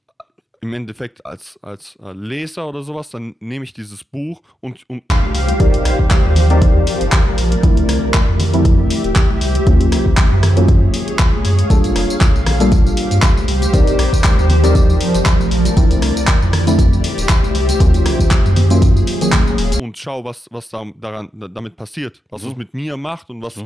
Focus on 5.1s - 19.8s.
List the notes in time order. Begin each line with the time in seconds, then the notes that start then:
Already playing: G3 A#3 D4 F4 G4 A4 C5 F5
5.23 high conga
5.34 C2 F3, open hi-hat
5.48 closed hi-hat, high conga
5.60 C2 C4 D#4 G4 A#4 D5, kick, closed hi-hat
5.74 closed hi-hat
5.85 A#1, cross-stick, open hi-hat
5.99 kick
6.04 A#4
6.11 kick, clap, closed hi-hat, high conga
6.25 D#2
6.35 D5, open hi-hat, low conga
6.50 C4 D#4 G4 A#4 D5, closed hi-hat, high conga
6.62 kick, closed hi-hat
6.87 open hi-hat
7.01 G1, closed hi-hat
7.12 kick, clap, closed hi-hat
7.26 high conga
7.38 A#1, open hi-hat
7.52 closed hi-hat, high conga
7.63 D2 D3 F3 A3 C4 E4 G4, kick, closed hi-hat
7.77 closed hi-hat
7.83 E5
7.89 C2, cross-stick, open hi-hat
8.14 kick, clap, closed hi-hat, high conga
8.28 F2
8.40 open hi-hat, low conga
8.53 D3 F3 A3 C4 E4 C5, closed hi-hat, high conga
8.65 kick, closed hi-hat
8.90 open hi-hat
9.04 D1, closed hi-hat
9.16 kick, clap, closed hi-hat
9.30 high conga
9.41 C2, open hi-hat
9.55 closed hi-hat, high conga
9.67 D#2 D#3 F#3 A#3 C#4 F4 G#4, kick, closed hi-hat
9.81 closed hi-hat
9.92 C#2 C#5, cross-stick, open hi-hat
10.06 kick
10.17 kick, clap, closed hi-hat, high conga
10.32 F#2
10.43 cross-stick, open hi-hat, low conga
10.57 D#3 F#3 A#3 C#4 F4 F5, closed hi-hat, high conga
10.68 kick, closed hi-hat
10.94 open hi-hat
11.08 closed hi-hat
11.19 kick, clap, closed hi-hat
11.33 high conga
11.45 F#2, open hi-hat
11.58 closed hi-hat, high conga
11.70 G1 G3 A#3 D4 F4 G4 A4, kick, closed hi-hat, tambourine
11.84 closed hi-hat, tambourine
11.96 F1, cross-stick, open hi-hat
12.10 tambourine
12.21 C5, kick, clap, closed hi-hat, tambourine, high conga
12.35 A#1, tambourine
12.46 cross-stick, open hi-hat, low conga
12.60 G3 A#3 D4 F4 A4, closed hi-hat, tambourine, high conga
12.72 kick, closed hi-hat, tambourine
12.87 tambourine
12.97 open hi-hat
13.11 G2, closed hi-hat, tambourine
13.22 kick, clap, closed hi-hat, tambourine
13.37 tambourine, high conga
13.48 C2 F3, open hi-hat
13.62 closed hi-hat, tambourine, high conga
13.73 C2 C4 D#4 G4 A#4 D5, kick, closed hi-hat, tambourine
13.87 closed hi-hat, tambourine
13.99 A#1, cross-stick, open hi-hat
14.13 kick, tambourine
14.19 A#4
14.24 kick, clap, closed hi-hat, tambourine, high conga
14.38 D#2, tambourine
14.50 D5, open hi-hat, low conga
14.64 C4 D#4 G4 A#4 D5, closed hi-hat, tambourine, high conga
14.75 kick, closed hi-hat, tambourine
14.90 tambourine
15.01 open hi-hat
15.14 G1, closed hi-hat, tambourine
15.26 kick, clap, closed hi-hat, tambourine
15.40 tambourine, high conga
15.51 A#1, open hi-hat
15.65 closed hi-hat, tambourine, high conga
15.77 D2 D3 F3 A3 C4 E4 G4, kick, closed hi-hat, tambourine
15.91 closed hi-hat, tambourine
16.02 C2, cross-stick, open hi-hat
16.17 tambourine
16.27 kick, clap, closed hi-hat, tambourine, high conga
16.42 F2, tambourine
16.49 C5
16.53 cross-stick, open hi-hat, low conga
16.67 D3 F3 A3 C4 E4 E5, closed hi-hat, tambourine, high conga
16.79 kick, closed hi-hat, tambourine
16.93 tambourine
17.04 open hi-hat
17.18 D1, closed hi-hat, tambourine
17.29 kick, clap, closed hi-hat, tambourine
17.43 tambourine, high conga
17.55 C2, open hi-hat
17.69 closed hi-hat, tambourine, high conga
17.80 D#2 D#3 F#3 A#3 C#4 F4 G#4, kick, closed hi-hat, tambourine
17.94 closed hi-hat, tambourine
18.06 C#2, cross-stick, open hi-hat
18.20 kick, tambourine
18.31 kick, clap, closed hi-hat, tambourine, high conga
18.45 F#2, tambourine
18.51 C#5
18.56 open hi-hat, low conga
18.70 D#3 F#3 A#3 C#4 F4 F5, closed hi-hat, tambourine, high conga
18.82 kick, closed hi-hat, tambourine
18.97 tambourine
19.07 open hi-hat
19.21 D#3 F#3 A#3 C#4 G#4, closed hi-hat, tambourine
19.32 kick, clap, closed hi-hat, tambourine
19.46 tambourine, high conga
19.58 D#1, open hi-hat
19.72 C#2, closed hi-hat, tambourine, high conga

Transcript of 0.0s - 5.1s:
im Endeffekt als, als äh, Leser oder sowas, dann nehme ich dieses Buch und, und,